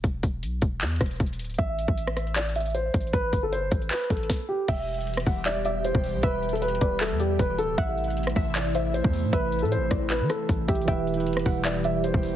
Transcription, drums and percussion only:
0.04 kick, closed hi-hat
0.23 kick, closed hi-hat
0.43 closed hi-hat
0.62 kick, closed hi-hat
0.81 clap, closed hi-hat
0.86 closed hi-hat
0.92 closed hi-hat
0.96 closed hi-hat
1.01 kick, cross-stick, closed hi-hat
1.06 closed hi-hat
1.11 closed hi-hat
1.15 closed hi-hat
1.20 kick, closed hi-hat
1.26 closed hi-hat
1.33 closed hi-hat
1.39 closed hi-hat
1.44 closed hi-hat
1.50 closed hi-hat
1.54 closed hi-hat
1.58 kick, closed hi-hat
1.79 closed hi-hat
1.88 kick
1.98 closed hi-hat
2.07 cross-stick
2.17 cross-stick, closed hi-hat
2.27 closed hi-hat
2.36 clap, closed hi-hat
2.42 closed hi-hat
2.49 closed hi-hat
2.55 closed hi-hat
2.60 closed hi-hat
2.66 closed hi-hat
2.70 closed hi-hat
2.75 closed hi-hat
2.94 kick, closed hi-hat
3.01 closed hi-hat
3.07 closed hi-hat
3.13 kick, closed hi-hat
3.33 kick, closed hi-hat
3.52 closed hi-hat
3.71 kick, closed hi-hat, open hi-hat
3.82 closed hi-hat
3.91 clap, closed hi-hat
3.97 closed hi-hat
4.04 closed hi-hat
4.10 kick, closed hi-hat
4.17 closed hi-hat
4.23 closed hi-hat
4.30 kick, snare
4.68 kick, closed hi-hat, crash
4.88 closed hi-hat
4.94 closed hi-hat
5.01 closed hi-hat
5.07 closed hi-hat
5.14 cross-stick, closed hi-hat
5.20 closed hi-hat
5.26 kick, open hi-hat
5.46 clap, closed hi-hat
5.65 closed hi-hat
5.84 closed hi-hat
5.95 kick
6.04 open hi-hat
6.23 kick, closed hi-hat
6.43 closed hi-hat
6.49 closed hi-hat
6.55 closed hi-hat
6.62 closed hi-hat
6.68 closed hi-hat
6.75 closed hi-hat
6.81 kick, closed hi-hat
7.01 clap, closed hi-hat
7.20 closed hi-hat
7.39 kick, closed hi-hat
7.59 closed hi-hat
7.78 kick, closed hi-hat
7.97 closed hi-hat
8.04 closed hi-hat
8.10 closed hi-hat
8.17 closed hi-hat
8.23 cross-stick, closed hi-hat
8.30 closed hi-hat
8.36 kick, open hi-hat
8.55 clap, closed hi-hat
8.75 closed hi-hat
8.94 closed hi-hat
9.04 kick
9.13 open hi-hat
9.33 kick, closed hi-hat
9.52 closed hi-hat
9.59 closed hi-hat
9.65 closed hi-hat
9.72 closed hi-hat
9.91 kick, cross-stick, closed hi-hat
10.10 clap, closed hi-hat
10.30 cross-stick, closed hi-hat
10.49 kick, closed hi-hat
10.68 kick, closed hi-hat
10.75 closed hi-hat
10.81 closed hi-hat
10.88 kick, closed hi-hat
11.07 closed hi-hat
11.14 closed hi-hat
11.20 closed hi-hat
11.27 closed hi-hat
11.33 cross-stick, closed hi-hat
11.39 closed hi-hat
11.45 kick, open hi-hat
11.65 clap, closed hi-hat
11.84 closed hi-hat
12.04 closed hi-hat
12.14 kick
12.23 open hi-hat

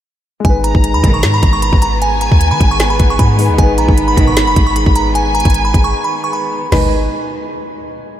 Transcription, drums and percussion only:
0.45 kick, closed hi-hat
0.64 closed hi-hat
0.75 kick
0.84 closed hi-hat
1.04 kick, closed hi-hat
1.23 snare, closed hi-hat
1.43 kick, closed hi-hat
1.62 closed hi-hat
1.73 kick
1.82 closed hi-hat
2.02 closed hi-hat
2.21 closed hi-hat
2.32 kick
2.41 closed hi-hat
2.60 kick, closed hi-hat
2.80 snare, closed hi-hat
2.99 kick, closed hi-hat
3.19 kick, closed hi-hat
3.39 open hi-hat
3.58 kick, closed hi-hat
3.78 closed hi-hat
3.88 kick
3.98 closed hi-hat
4.17 kick, closed hi-hat
4.37 snare, closed hi-hat
4.56 kick, closed hi-hat
4.76 closed hi-hat
4.86 kick
4.96 closed hi-hat
5.15 closed hi-hat
5.35 closed hi-hat
5.40 closed hi-hat
5.45 kick, closed hi-hat
5.50 closed hi-hat
5.54 closed hi-hat
5.74 kick, closed hi-hat
6.72 snare, floor tom, crash

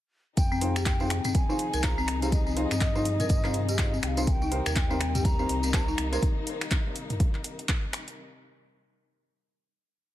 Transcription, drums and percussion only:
0.37 kick, closed hi-hat, tambourine
0.52 tambourine
0.61 open hi-hat
0.76 finger snap, closed hi-hat, tambourine
0.86 kick, clap, closed hi-hat, tambourine
1.00 tambourine
1.10 finger snap, open hi-hat
1.24 closed hi-hat, mid tom, tambourine
1.35 kick, closed hi-hat, tambourine
1.50 tambourine
1.59 open hi-hat
1.73 closed hi-hat, tambourine
1.83 kick, clap, closed hi-hat, tambourine
1.98 tambourine
2.08 finger snap, open hi-hat
2.22 closed hi-hat, tambourine
2.32 kick, closed hi-hat, tambourine
2.47 tambourine
2.57 open hi-hat
2.71 finger snap, closed hi-hat, tambourine
2.81 kick, clap, closed hi-hat, tambourine
2.95 tambourine
3.05 open hi-hat
3.20 closed hi-hat, mid tom, tambourine
3.29 kick, closed hi-hat, tambourine
3.44 clap, tambourine
3.54 open hi-hat
3.69 closed hi-hat, tambourine
3.79 kick, clap, closed hi-hat
3.94 tambourine
4.03 finger snap, open hi-hat
4.17 closed hi-hat, tambourine
4.27 kick, closed hi-hat, tambourine
4.42 tambourine
4.52 open hi-hat
4.66 finger snap, closed hi-hat, tambourine
4.76 kick, clap, closed hi-hat
4.91 tambourine
5.01 finger snap, open hi-hat
5.15 closed hi-hat, mid tom, tambourine
5.25 kick, closed hi-hat, tambourine
5.39 tambourine
5.49 open hi-hat
5.63 closed hi-hat, tambourine
5.74 kick, clap, closed hi-hat, tambourine
5.88 tambourine
5.98 finger snap, open hi-hat
6.13 closed hi-hat, tambourine
6.22 kick, closed hi-hat
6.47 open hi-hat
6.61 finger snap, closed hi-hat
6.71 kick, clap, closed hi-hat
6.96 open hi-hat
7.10 closed hi-hat, mid tom
7.20 kick, closed hi-hat
7.35 clap
7.44 open hi-hat
7.59 closed hi-hat
7.69 kick, clap, closed hi-hat
7.93 finger snap, open hi-hat
8.08 closed hi-hat

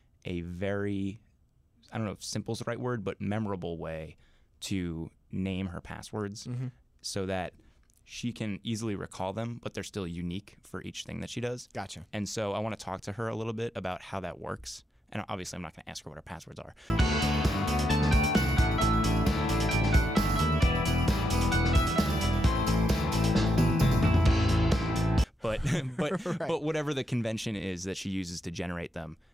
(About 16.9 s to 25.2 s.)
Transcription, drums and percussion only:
16.99 kick, crash, tambourine
17.22 closed hi-hat, tambourine
17.33 tambourine
17.45 kick, snare, closed hi-hat, tambourine
17.57 tambourine
17.67 closed hi-hat, tambourine
17.79 closed hi-hat
17.90 closed hi-hat, tambourine
18.02 snare
18.12 kick, closed hi-hat, tambourine
18.23 closed hi-hat
18.35 snare, closed hi-hat, tambourine
18.48 tambourine
18.58 kick, closed hi-hat
18.71 tambourine
18.81 closed hi-hat, tambourine
18.93 tambourine
19.04 closed hi-hat, tambourine
19.16 tambourine
19.26 kick, snare, closed hi-hat, tambourine
19.38 tambourine
19.49 closed hi-hat, tambourine
19.60 closed hi-hat
19.71 closed hi-hat, tambourine
19.83 snare
19.94 kick, closed hi-hat, tambourine
20.16 snare, closed hi-hat, tambourine
20.29 tambourine
20.39 closed hi-hat
20.52 tambourine
20.62 kick, closed hi-hat, tambourine
20.75 tambourine
20.85 closed hi-hat, tambourine
20.98 tambourine
21.08 kick, snare, closed hi-hat, tambourine
21.19 tambourine
21.30 closed hi-hat, tambourine
21.41 closed hi-hat
21.52 closed hi-hat, tambourine
21.65 snare
21.75 kick, closed hi-hat, tambourine
21.87 closed hi-hat
21.98 snare, closed hi-hat, tambourine
22.10 tambourine
22.21 closed hi-hat
22.33 tambourine
22.44 kick, closed hi-hat, tambourine
22.55 tambourine
22.67 closed hi-hat, tambourine
22.77 tambourine
22.89 kick, snare, closed hi-hat, tambourine
23.01 tambourine
23.12 closed hi-hat, tambourine
23.24 closed hi-hat
23.35 snare
23.46 tambourine
23.58 high tom, tambourine
23.70 tambourine
23.79 mid tom, tambourine
23.91 mid tom, tambourine
24.02 floor tom, tambourine
24.14 floor tom, tambourine
24.25 kick, crash
24.49 closed hi-hat
24.72 kick, snare, closed hi-hat
24.96 closed hi-hat
25.18 kick, closed hi-hat

